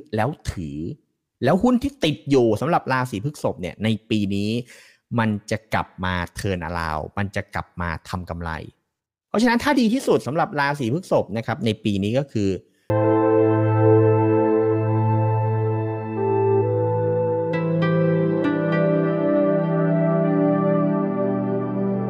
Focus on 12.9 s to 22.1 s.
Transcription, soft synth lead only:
12.90 13.04 C5 loud
13.03 15.74 A4 loud
16.16 16.62 G4 medium
16.61 17.52 B4 medium
17.50 18.43 C5 medium
18.41 19.81 D5 loud
19.79 20.23 E5 loud
20.24 21.57 D5 loud

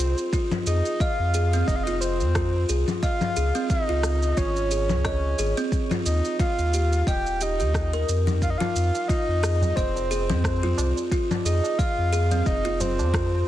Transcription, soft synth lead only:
0.00 0.18 C5 medium
0.66 1.02 D#5 loud
1.01 1.67 F5 loud
1.67 1.77 D#5 loud
1.76 1.85 F5 medium
1.83 2.00 D#5 loud
2.01 2.65 C5 medium
3.02 3.66 F5 loud
3.70 4.39 D#5 loud
4.37 5.05 C#5 loud
5.06 5.54 C#5 medium
6.05 6.37 D#5 medium
6.40 7.03 F5 loud
7.08 7.44 G5 loud
7.42 8.09 D#5 medium
8.42 8.52 F5 loud
8.50 8.59 D#5 medium
8.58 9.08 F5 loud
9.08 9.77 D#5 loud
9.76 10.43 C5 loud
10.44 10.93 C5 medium
11.45 11.80 D#5 loud
11.78 12.46 F5 loud
12.47 12.82 D#5 loud
12.81 13.47 C5 medium

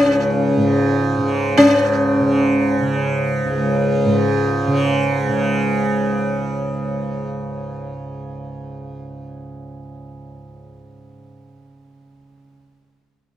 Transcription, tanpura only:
0.00 3.44 C#2 medium
0.00 0.57 G#2 medium
0.00 1.19 C#3 medium
0.57 1.56 G#2 medium
1.19 2.21 C#3 medium
1.56 4.06 G#2 medium
2.21 2.82 C#3 medium
2.82 4.67 C#3 medium
3.45 10.60 C#2 medium
4.06 11.21 G#2 medium
4.68 5.28 C#3 medium
5.28 12.43 C#3 medium

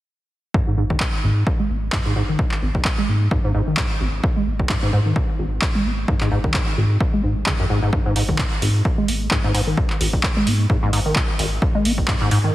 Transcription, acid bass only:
0.54 0.62 G#2 medium
0.67 0.76 G#2 loud
0.77 0.85 G#2 loud
0.90 1.02 D#3 medium
1.01 1.05 G#2 medium
1.24 1.31 G#1 medium
1.59 1.71 G#3 medium
1.70 1.77 B3 medium
1.93 2.00 G#2 medium
2.06 2.14 G#2 loud
2.16 2.23 G#2 loud
2.29 2.41 D#3 medium
2.39 2.43 G#2 medium
2.62 2.69 G#1 medium
2.98 3.10 G#3 medium
3.08 3.15 B3 medium
3.31 3.38 G#2 medium
3.44 3.53 G#2 loud
3.54 3.62 G#2 loud
3.67 3.79 D#3 medium
3.77 3.82 G#2 medium
4.01 4.08 G#1 medium
4.36 4.48 G#3 medium
4.47 4.54 B3 medium
4.70 4.77 G#2 medium
4.83 4.91 G#2 loud
4.93 5.00 G#2 loud
5.06 5.18 D#3 medium
5.16 5.20 G#2 medium
5.39 5.46 G#1 medium
5.75 5.87 G#3 medium
5.85 5.92 B3 medium
6.08 6.15 G#2 medium
6.21 6.30 G#2 loud
6.31 6.38 G#2 loud
6.44 6.56 D#3 medium
6.55 6.59 G#2 medium
6.78 6.85 G#1 medium
7.13 7.22 G#3 medium
7.24 7.34 G#2 medium
7.47 7.54 C#3 medium
7.59 7.65 F#2 medium
7.70 7.80 G#2 loud
7.83 7.91 G#2 loud
7.93 8.00 G#2 medium
8.06 8.14 G#2 loud
8.16 8.23 G#2 medium
8.29 8.40 D#3 medium
8.39 8.43 G#2 medium
8.62 8.69 G#1 medium
8.98 9.10 G#3 medium
9.08 9.15 B3 medium
9.31 9.38 G#2 medium
9.44 9.53 G#2 loud
9.54 9.61 G#2 loud
9.67 9.79 D#3 medium
9.77 9.82 G#2 medium
10.00 10.08 G#1 medium
10.36 10.48 G#3 medium
10.47 10.54 B3 medium
10.70 10.77 G#2 medium
10.83 10.91 G#2 loud
10.93 11.00 G#2 loud
11.06 11.17 D#3 medium
11.16 11.20 G#2 medium
11.39 11.46 G#1 medium
11.75 11.87 G#3 medium
11.85 11.92 B3 medium
12.08 12.15 G#2 medium
12.21 12.30 G#2 loud
12.31 12.38 G#2 loud
12.44 12.54 D#3 medium

